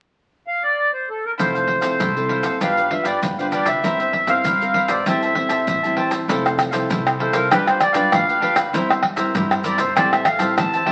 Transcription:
0.47 accordion F5
0.63 accordion D5
0.93 accordion C5
1.09 accordion A4
1.26 accordion A#4
1.38 upright bass F1, nylon-string guitar F3 C4 E4 A4, cavaquinho E4 A4 C5 F5, accordion C5, pandeiro, maracas, surdo
1.54 cavaquinho A4 C5 F5, pandeiro, maracas
1.68 muted cavaquinho stroke, pandeiro
1.81 upright bass F1, nylon-string guitar C4 E4 A4, cavaquinho A4 C5 F5, pandeiro, maracas, surdo
1.99 upright bass C2, nylon-string guitar C3, cavaquinho E4 A4 C5 F5, pandeiro, maracas, surdo
2.16 nylon-string guitar C4 E4 A4, pandeiro, maracas
2.28 cavaquinho E4 A4 C5 F5, pandeiro
2.43 upright bass F#1, cavaquinho A4 C5 F5, pandeiro, maracas, surdo
2.60 upright bass G1, nylon-string guitar G3 D4 F4 B4, cavaquinho D4 G4 B4 F5, accordion F5, pandeiro, maracas, surdo
2.77 cavaquinho G4 B4 F5, pandeiro, maracas
2.90 nylon-string guitar D4 F4 B4, accordion E5, muted cavaquinho stroke, pandeiro
3.03 upright bass G1, cavaquinho G4 B4 F5, accordion D5, pandeiro, maracas, surdo
3.22 upright bass G1, nylon-string guitar D3, pandeiro, maracas, surdo
3.39 nylon-string guitar D4 F4 B4, cavaquinho G4 B4 F5, accordion C5, pandeiro, maracas
3.51 cavaquinho D4 G4 B4 F5, accordion D5, pandeiro, maracas
3.65 upright bass D2, cavaquinho G4 B4 F5, accordion E5, pandeiro, maracas, surdo
3.83 upright bass G1, nylon-string guitar G3 C4 E4 A#4, cavaquinho E4 A#4 C5 E5, pandeiro, maracas, surdo
4.00 cavaquinho A#4 C5 E5, pandeiro, maracas
4.13 muted cavaquinho stroke, pandeiro, surdo
4.27 upright bass G1, nylon-string guitar C4 E4 A#4, cavaquinho A#4 C5 E5, accordion F5, pandeiro, maracas, surdo
4.44 upright bass G2, nylon-string guitar G3, cavaquinho E4 A#4 C5 E5, pandeiro, maracas, surdo
4.61 nylon-string guitar C4 A#4, pandeiro, maracas
4.74 cavaquinho E4 A#4 C5 E5, pandeiro
4.88 upright bass G#1, cavaquinho A#4 C5 E5, accordion D5, pandeiro, maracas, surdo
5.06 upright bass A1, nylon-string guitar A2 G3 C4 E4, cavaquinho G4 C5 E5 A5, accordion E5, pandeiro, maracas, surdo
5.22 cavaquinho C5 E5 A5, pandeiro, maracas
5.35 nylon-string guitar G3 C4 E4, muted cavaquinho stroke, pandeiro
5.49 upright bass A1, cavaquinho C5 E5 A5, pandeiro, maracas, surdo
5.67 upright bass A1, nylon-string guitar E3, pandeiro, maracas, surdo
5.83 nylon-string guitar G3 C4 E4, cavaquinho C5 E5 A5, pandeiro, maracas
5.96 cavaquinho G4 C5 E5 A5, pandeiro
6.10 upright bass G1, cavaquinho C5 E5 A5, pandeiro, maracas, surdo
6.28 upright bass F1, nylon-string guitar F3 C4 E4 A4, cavaquinho E4 A4 C5 F5, pandeiro, maracas, surdo
6.45 cavaquinho A4 C5 F5, pandeiro, tamborim, maracas
6.58 muted cavaquinho stroke, pandeiro, tamborim, maracas
6.71 upright bass C2, nylon-string guitar C4 E4 A4, cavaquinho A4 C5 F5, pandeiro, maracas, surdo
6.89 upright bass C2, nylon-string guitar C3, cavaquinho E4 A4 C5 F5, pandeiro, maracas, surdo
7.07 pandeiro, tamborim, maracas
7.19 nylon-string guitar C4 E4 A4, cavaquinho E4 A4 C5 F5, accordion C5, pandeiro
7.33 upright bass C2, cavaquinho A4 C5 F5, accordion A#4, pandeiro, maracas, surdo
7.50 upright bass G1, nylon-string guitar G3 D4 F4 B4, cavaquinho D4 G4 B4 F5, accordion B4, pandeiro, tamborim, maracas, surdo
7.66 cavaquinho G4 B4 F5, accordion C5, pandeiro, tamborim, maracas
7.81 accordion D5, pandeiro, tamborim, maracas
7.93 upright bass G2, nylon-string guitar D4 F4 B4, cavaquinho G4 B4 F5, pandeiro, maracas, surdo
8.12 upright bass D2, nylon-string guitar D3, accordion F5, pandeiro, tamborim, maracas, surdo
8.28 cavaquinho G4 B4 F5, pandeiro, maracas
8.41 cavaquinho D4 G4 B4 F5, nylon-string guitar D4 F4 B4, pandeiro
8.55 cavaquinho G4 B4 F5, pandeiro, tamborim, maracas, surdo
8.73 upright bass G1, nylon-string guitar G3 C4 E4 A#4, cavaquinho E4 A#4 C5 E5, pandeiro, maracas, surdo
8.89 cavaquinho A#4 C5 E5, pandeiro, tamborim, maracas
9.02 muted cavaquinho stroke, pandeiro, tamborim
9.16 upright bass G2, nylon-string guitar C4 E4 A#4, cavaquinho A#4 C5 E5, pandeiro, maracas, surdo
9.35 upright bass G2, nylon-string guitar G3, cavaquinho E4 A#4 C5 E5, pandeiro, maracas, surdo
9.51 pandeiro, tamborim, maracas
9.64 nylon-string guitar C4 E4 A#4, cavaquinho E4 A#4 C5 E5, accordion D5, pandeiro, maracas
9.78 upright bass G1, cavaquinho A#4 C5 E5, accordion C5, pandeiro, maracas, surdo
9.96 upright bass A1, nylon-string guitar A2 G3 C4 E4, cavaquinho G4 C5 E5 A5, accordion D5, pandeiro, tamborim, maracas, surdo
10.12 cavaquinho C5 E5 A5, accordion E5, pandeiro, tamborim, maracas
10.25 accordion F5, pandeiro, tamborim, maracas
10.39 upright bass A2, nylon-string guitar G3 C4 E4, cavaquinho C5 E5 A5, pandeiro, maracas, surdo
10.57 upright bass E2, nylon-string guitar E3, accordion A5, pandeiro, tamborim, maracas, surdo
10.73 cavaquinho C5 E5 A5, pandeiro, maracas
10.86 nylon-string guitar G3 C4 E4, cavaquinho G4 C5 E5 A5, pandeiro

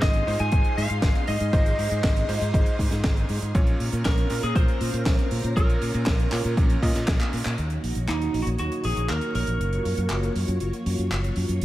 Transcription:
Already playing: electric grand piano G#2 G#3 D#4 F4 C5, string machine G#4 D#5 F5 C6
0.02 fingered electric bass G#1, lead electric guitar D#5, kick, snare, clap, closed hi-hat
0.13 closed hi-hat
0.27 electric grand piano G#2 G#3 D#4 F4 C5, fingered electric bass G#2, open hi-hat
0.39 fingered electric bass G#2, lead electric guitar G#5, closed hi-hat
0.52 fingered electric bass G#1, kick, closed hi-hat
0.64 closed hi-hat
0.77 fingered electric bass G#2, lead electric guitar F5, open hi-hat
0.90 fingered electric bass G#2, closed hi-hat
1.02 fingered electric bass G#1, kick, snare, clap, closed hi-hat
1.15 closed hi-hat
1.27 fingered electric bass G#2, lead electric guitar D#5, open hi-hat
1.40 fingered electric bass G#2, closed hi-hat
1.53 fingered electric bass G#1, electric grand piano G#2 G#3 D#4 F4 C5, kick, closed hi-hat
1.66 closed hi-hat
1.78 fingered electric bass G#2, open hi-hat
1.91 fingered electric bass G#2, closed hi-hat
2.04 fingered electric bass G#1, kick, snare, clap, closed hi-hat
2.16 closed hi-hat
2.29 electric grand piano G#2 G#3 D#4 F4 C5, fingered electric bass G#2, open hi-hat
2.41 fingered electric bass G#2, closed hi-hat
2.54 fingered electric bass G#1, kick, closed hi-hat
2.66 closed hi-hat
2.79 fingered electric bass G#2, kick, open hi-hat
2.91 fingered electric bass G#2, snare, closed hi-hat
3.04 fingered electric bass G#1, kick, snare, clap, closed hi-hat
3.17 closed hi-hat
3.29 fingered electric bass G#2, open hi-hat
3.42 fingered electric bass G#2, closed hi-hat
3.55 fingered electric bass A#1, electric grand piano A#2 A#3 C#4 F4 C#5, string machine C#4 A#4 F5 A#5, kick, closed hi-hat
3.67 closed hi-hat
3.80 fingered electric bass A#2, open hi-hat
3.92 fingered electric bass A#2, closed hi-hat
4.04 fingered electric bass A#1, lead electric guitar A#4, kick, snare, clap, closed hi-hat
4.18 closed hi-hat
4.30 electric grand piano A#2 A#3 C#4 F4 A#4, fingered electric bass A#2, open hi-hat
4.43 fingered electric bass A#2, lead electric guitar G#4, closed hi-hat
4.56 fingered electric bass A#1, lead electric guitar C5, kick, closed hi-hat
4.68 closed hi-hat
4.81 fingered electric bass A#2, open hi-hat
4.94 fingered electric bass A#2, closed hi-hat
5.06 fingered electric bass A#1, kick, snare, clap, closed hi-hat
5.19 closed hi-hat
5.31 fingered electric bass A#2, open hi-hat
5.44 fingered electric bass A#2, closed hi-hat
5.56 fingered electric bass A#1, electric grand piano A#2 A#3 C#4 F4 C#5, lead electric guitar A#4, kick, closed hi-hat
5.70 closed hi-hat
5.82 fingered electric bass A#2, open hi-hat
5.94 fingered electric bass A#2, closed hi-hat
6.06 fingered electric bass A#1, kick, snare, clap, closed hi-hat
6.20 closed hi-hat
6.32 electric grand piano A#2 A#3 C#4 F4 C#5, fingered electric bass A#2, clap, open hi-hat
6.44 fingered electric bass A#2, closed hi-hat
6.57 fingered electric bass A#1, kick, closed hi-hat
6.70 closed hi-hat
6.82 electric grand piano A#2 A#3 C#4 F4 D#5, fingered electric bass A#2, kick, open hi-hat
6.95 fingered electric bass A#2, snare, closed hi-hat
7.07 fingered electric bass A#1, kick, snare, clap, closed hi-hat
7.20 clap, closed hi-hat
7.33 fingered electric bass A#2, open hi-hat
7.45 fingered electric bass A#2, clap, closed hi-hat
7.58 fingered electric bass D#2, string machine A#3 D#4 F#4 C#5, closed hi-hat
7.70 closed hi-hat
7.84 fingered electric bass A#1, open hi-hat
7.95 fingered electric bass A#1, closed hi-hat
8.08 fingered electric bass D#2, lead electric guitar D#4, clap, closed hi-hat
8.22 closed hi-hat
8.34 fingered electric bass A#1, open hi-hat
8.42 fingered electric bass A#1, lead electric guitar F#4
8.47 closed hi-hat
8.59 fingered electric bass D#2, lead electric guitar F#4, closed hi-hat
8.72 closed hi-hat
8.84 fingered electric bass A#1, lead electric guitar G#4, open hi-hat
8.97 fingered electric bass A#1, closed hi-hat
9.09 fingered electric bass D#2, lead electric guitar A#4, clap, closed hi-hat
9.21 closed hi-hat
9.35 fingered electric bass A#1, lead electric guitar A#4, open hi-hat
9.47 fingered electric bass A#1, closed hi-hat
9.60 fingered electric bass F#1, string machine F4 F#4, closed hi-hat
9.73 closed hi-hat
9.85 fingered electric bass F#2, open hi-hat
9.98 fingered electric bass F#2, closed hi-hat
10.10 fingered electric bass F#1, clap, closed hi-hat
10.23 closed hi-hat
10.36 fingered electric bass F#2, open hi-hat
10.48 fingered electric bass F#2, closed hi-hat
10.60 fingered electric bass F#1, closed hi-hat
10.73 closed hi-hat
10.86 fingered electric bass F#2, open hi-hat
10.98 fingered electric bass F#2, closed hi-hat
11.11 fingered electric bass F#1, clap, closed hi-hat
11.24 closed hi-hat
11.36 fingered electric bass F#2, open hi-hat
11.49 fingered electric bass F#2, closed hi-hat

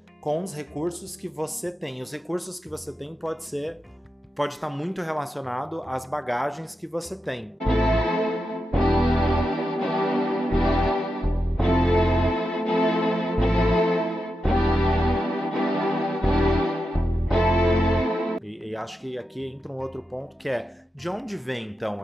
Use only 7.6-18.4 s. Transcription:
7.66 fingered electric bass A1, string section F3 A3 C4 E4 A4
8.73 fingered electric bass E1, string section E3 G3 B3 D4 G4
9.80 string section E3 G3 B3 D4 G4
10.50 fingered electric bass E1, string section E3 G3 B3 D4 G4
11.23 fingered electric bass E1
11.59 fingered electric bass F1, string section F3 A3 C4 E4 A4
12.66 string section F3 A3 C4 E4 A4
13.38 fingered electric bass A1, string section F3 A3 C4 E4 A4
14.45 fingered electric bass E1, string section E3 G3 B3 D4 G4
15.52 string section E3 G3 B3 D4 G4
16.21 fingered electric bass E1, string section E3 G3 B3 D4 G4
16.95 fingered electric bass E1
17.31 fingered electric bass F1, string section F3 A3 C4 E4 A4

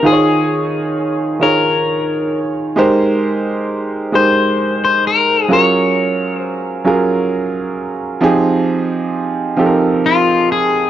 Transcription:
0.03 grand piano D#3 D#4 F4 G#4 C5, clean electric guitar G#4
0.13 grand piano C#5
1.39 grand piano D#3 D#4 F4 G#4 C#5, clean electric guitar A#4
2.76 grand piano G#3 D#4 G4 A#4 C5
4.12 grand piano G#3 D#4 G4 A#4 C5, clean electric guitar C5
4.85 clean electric guitar C5
5.07 clean electric guitar A#4
5.48 grand piano F#3 C#4 F4 G#4 A#4
5.53 clean electric guitar C#5
6.38 clean electric guitar C5
6.84 grand piano F#3 C#4 F4 G#4 A#4
8.21 grand piano F3 C4 D#4 G4 G#4
9.57 grand piano F3 C4 D#4 G4 A4
9.66 grand piano A#4
10.06 clean electric guitar F4
10.52 clean electric guitar G#4

